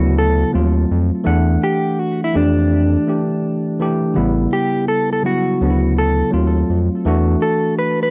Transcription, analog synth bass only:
Already playing: D2
0.55 D#2
0.91 F2
1.27 E2
2.35 F2
4.16 A1
5.61 D2
6.33 D#2
6.70 F2
7.06 E2

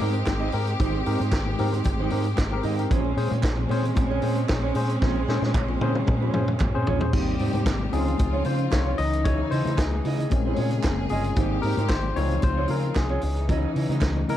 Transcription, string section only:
Already playing: G#3 C4 G4
2.92 G#3 C4 C#4
7.14 C3 G3 G4
7.92 C#3 C4 F4
8.99 E3 D#4
10.31 C#3 A#3 G#4
11.38 C3 G3 G4
12.16 C#3 C4 F4
13.22 E3 D#4

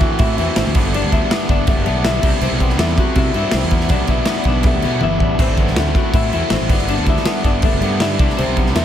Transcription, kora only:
Already playing: A3 B3 D4 E4
0.00 F#4
0.19 E4
0.38 E4
0.56 C4
0.76 B3
0.95 D4
1.12 E4
1.32 B3
1.50 D4
1.69 A3
1.86 B3
2.05 E4
2.24 D4
2.43 C4
2.61 B3
2.80 A3
2.99 F#4
3.18 E4
3.35 E4
3.54 C4
3.73 B3
3.91 D4
4.09 E4
4.29 B3
4.48 D4
4.66 A3
4.84 B3
5.03 E4
5.22 D4
5.40 C4
5.60 B3
5.78 A3
5.97 F#4
6.15 E4
6.33 E4
6.51 C4
6.70 B3
6.89 D4
7.09 E4
7.26 B3
7.45 D4
7.64 A3
7.82 B3
8.01 E4
8.20 D4
8.37 C4
8.56 B3
8.75 A3

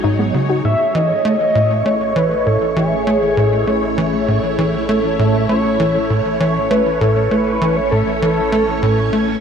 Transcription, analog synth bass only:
0.04 G#2
0.34 C#3
0.65 A2
0.95 E3
1.25 A3
1.55 A2
1.86 A3
2.16 E3
2.46 A2
2.76 E3
3.07 A3
3.37 A2
3.67 A3
3.98 E3
4.28 A2
4.59 E3
4.89 A3
5.19 A2
5.49 A3
5.80 E3
6.10 A2
6.40 E3
6.71 A3
7.01 A2
7.31 A3
7.61 E3
7.92 A2
8.22 E3
8.52 A3
8.83 A2
9.13 A3

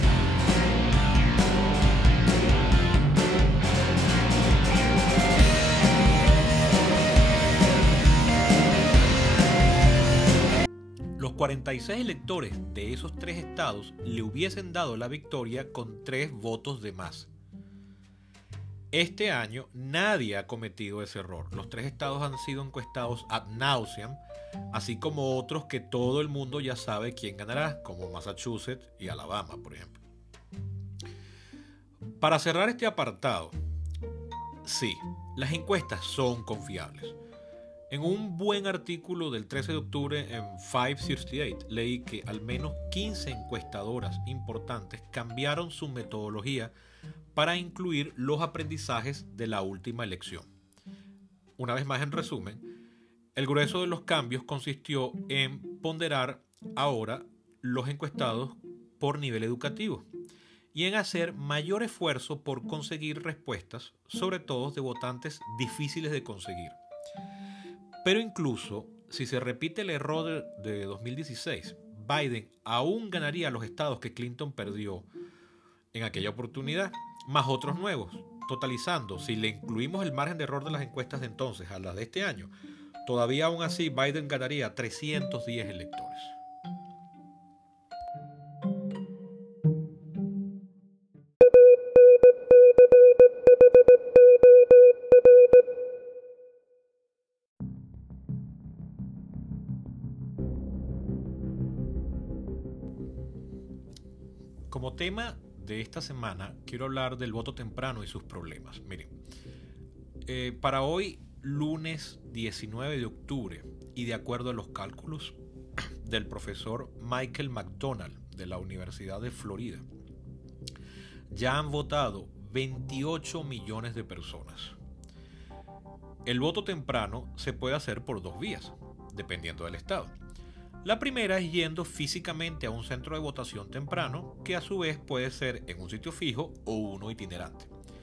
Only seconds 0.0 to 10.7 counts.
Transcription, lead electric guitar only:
4.72 G5
5.15 F5
5.36 D#5
5.81 G5
6.24 D#5
6.69 D5
6.92 D#5
8.29 F5
8.73 D#5
8.95 C5
9.39 F5
9.86 D5
10.30 C5
10.52 F5

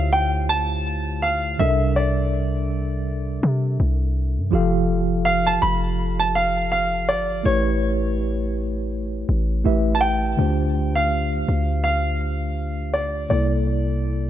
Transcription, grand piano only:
Already playing: F5
0.13 G5
0.49 A5
1.22 F5
1.59 E5
1.96 D5
5.25 F5
5.47 A5
5.62 B5
6.20 A5
6.35 F5
6.72 F5
7.09 D5
7.45 C#5
9.95 A5
10.01 G5
10.95 F5
11.84 F5
12.94 D5
13.30 D5

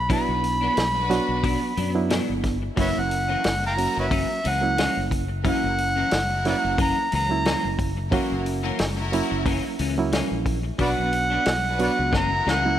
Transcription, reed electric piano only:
0.09 F#3 B3 D4 E4
1.10 F#3 B3 D4 F#4
1.94 F#3 B3 D4 E4
2.77 F#3 A#3 C#4 E4
3.77 F#3 A#3 C#4 F#4
4.61 F#3 A#3 C#4 E4
5.44 F#3 A#3 C#4 E4
6.45 F#3 A#3 C#4 E4
7.29 F#3 A#3 C#4 E4
8.12 F#3 A#3 C#4 F#4
9.12 F#3 A#3 C#4 E4
9.97 F#3 A#3 C#4 E4
10.79 F#3 B3 D4 F#4
11.79 F#3 B3 D4 F#4
12.64 F#3 A#3 C#4 E4

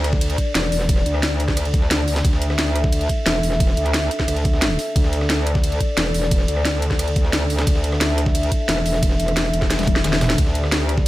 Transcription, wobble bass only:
Already playing: D2
0.55 E1
0.72 E1
1.06 D2
1.91 D2
2.25 D2
3.26 E1
3.43 E1
3.77 D2
4.28 D2
4.96 D2
5.97 E1
6.14 E1
6.48 D2
7.33 D2
7.67 D2
8.69 E1
8.86 E1
9.20 E1
9.53 E1
10.38 D2

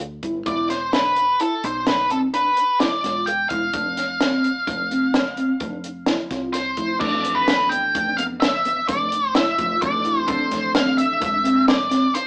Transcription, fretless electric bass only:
Already playing: D2
0.23 G1
0.46 E1
1.64 B1
3.04 E1
3.50 E1
3.74 F1
4.67 F1
5.61 F1
6.31 C2
6.77 F1
7.01 F1
7.95 F1
8.89 F1
9.59 F1
9.82 F1
10.29 F1
10.52 F1
11.22 E1

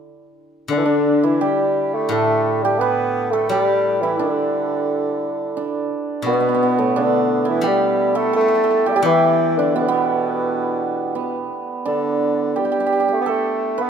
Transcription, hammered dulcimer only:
Already playing: D4
0.72 D4
0.86 D4
1.23 E4
1.41 G4
2.12 A4
2.65 G4
2.81 B4
3.33 A4
3.52 G4
4.03 E4
4.19 D4
5.57 D4
6.26 B3
6.33 B3
6.40 B3
6.49 B3
6.55 B3
6.63 B3
6.79 A3
6.96 D4
7.45 E4
7.64 G4
8.15 A4
8.33 A4
8.41 A4
8.48 A4
8.55 A4
8.64 A4
8.71 A4
8.86 G4
8.96 G4
9.05 E4
9.59 D4
9.76 B3
9.88 B3
11.15 B3
11.86 D4
12.56 G4
12.65 G4
12.72 G4
12.80 G4
12.87 G4
12.93 G4
13.00 G4
13.08 G4
13.26 A4
13.78 B4

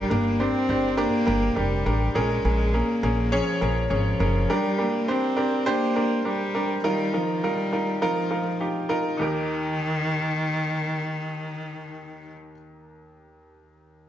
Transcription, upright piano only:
Already playing: G2 D4 A#4
0.10 D4 G4 A#4
0.40 D4 G4 C5
0.69 D4 G4 C5
0.97 D4 G4 A#4
1.26 D4 G4 A#4
1.56 D4 G4 A#4
1.86 D4 G4 A#4
2.15 A#2 C#4 G#4 A#4
2.45 C#4 G#4 A#4
2.74 C#4 G#4 A#4
3.03 C#4 G#4 A#4
3.32 C#4 G#4 C#5
3.61 C#4 G#4 A#4
3.90 C#4 G#4 C#5
4.19 C#4 G#4 A#4
4.50 G2 D4 G4 A#4
4.78 D4 G4 A#4
5.08 D4 G4 C5
5.37 D4 G4 A#4
5.66 D4 G4 C5
5.96 D4 G4 A#4
6.25 D4 G4 A#4
6.55 D4 G4 A#4
6.84 D#3 D#4 F4 A#4
7.13 D#4 F4 A#4
7.44 D#4 F4 A#4
7.73 D#4 F4 A#4
8.02 D#4 F4 A#4
8.31 D#4 F4 A#4
8.60 D#4 F4 G4
8.89 D#4 F4 A#4
9.17 D#2 D#4 G4
9.22 A#4

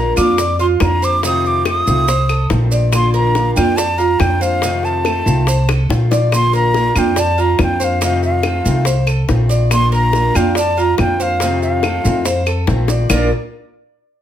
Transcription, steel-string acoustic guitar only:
Already playing: D3 A#3 D4 F4
0.16 A#3 D4 F4
0.38 muted steel-string acoustic guitar stroke
0.80 D3 A#3 D4 F4
1.22 C3 D#3 A3 C4 F4
1.65 D#3 A3 C4 F4
1.86 D#3 A3 C4 F4
2.08 muted steel-string acoustic guitar stroke
2.50 D#3 A3 C4 F4
2.92 D3 A#3 D4 F4
3.34 D3 A#3 D4 F4
3.56 A#3 D4 F4
3.77 muted steel-string acoustic guitar stroke
4.20 D3 A#3 D4 F4
4.63 C3 D#3 A3 C4 F4
5.04 D#3 A3 C4 F4
5.26 D#3 A3 C4 F4
5.47 muted steel-string acoustic guitar stroke
5.90 D#3 A3 C4 F4
6.32 D3 A#3 D4 F4
6.74 D3 A#3 D4 F4
6.95 A#3 D4 F4
7.16 muted steel-string acoustic guitar stroke
7.58 D3 A#3 D4 F4
8.01 C3 D#3 A3 C4 F4
8.44 D#3 A3 C4 F4
8.64 D#3 A3 C4 F4
8.85 muted steel-string acoustic guitar stroke
9.28 D#3 A3 C4 F4
9.70 D3 A#3 D4 F4
10.13 D3 A#3 D4 F4
10.34 A#3 D4 F4
10.56 muted steel-string acoustic guitar stroke
10.98 D3 A#3 D4 F4
11.40 C3 D#3 A3 C4 F4
11.83 D#3 A3 C4 F4
12.04 D#3 A3 C4 F4
12.25 muted steel-string acoustic guitar stroke
12.67 D#3 A3 C4 F4
13.09 A#2 D3 A#3 D4 F4

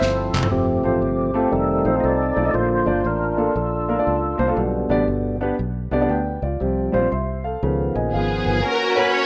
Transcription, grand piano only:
0.00 C5
0.84 A3 C4 F4 C5
1.34 A3 C4 F4 A4
1.85 A3 D#4 F4 C5
1.94 A3 D#4 F4 C5
2.36 A3 D#4 F4 D5
2.44 A3 D#4 F4 D#5
2.54 A#2
2.86 A#3 D4 F4 D5
3.37 A#3 D4 F4 A4
3.88 A#3 D4 F4 A#4
3.98 A#3 D4 F4 D5
4.38 A#3 D4 F4 C5
4.48 A#3 D4 F4 A4
4.58 B2
4.90 B3 D4 G4 D5
5.41 B3 D4 G4 B4
5.91 B3 D4 G4 D5
6.01 B3 D4 G4 D5
6.10 B4 G5
6.43 F4 D5
6.60 C3
6.92 G3 C4 F4 C5
7.12 E5 C6
7.44 A4 F5
7.63 C#3
7.95 D#5 G#5
8.14 G#4 F5
8.46 B4 G#5
8.96 C#4 F#4 A#4

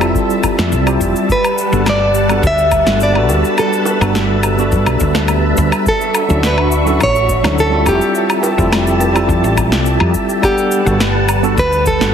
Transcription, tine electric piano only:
0.00 G3 C4 E4 F4 A4
0.86 G3 C4 E4 F4 G4
1.72 G3 B3 D4 F#4 A4
2.29 G3 B3 D4 F#4 A4
2.86 G3 B3 D4 F#4 A4
3.14 G3 B3 D4 F#4 A4
4.01 G3 B3 D4 F#4 A4
4.57 G3 B3 D4 F#4 A4
6.28 F#3 C#4 D4 E4 A4
6.86 F#3 C#4 D4 E4 A4
7.43 F#3 C#4 D4 E4 A4
7.70 G3 C4 E4 F4 A4
8.57 G3 C4 E4 F4 A4
9.13 G3 C4 E4 F4 A4
10.42 G3 B3 D4 A4 F#5
10.85 G3 B3 D4 F#4 A4
11.43 G3 B3 D4 F#4 A4
11.99 G3 B3 D4 F#4 A4

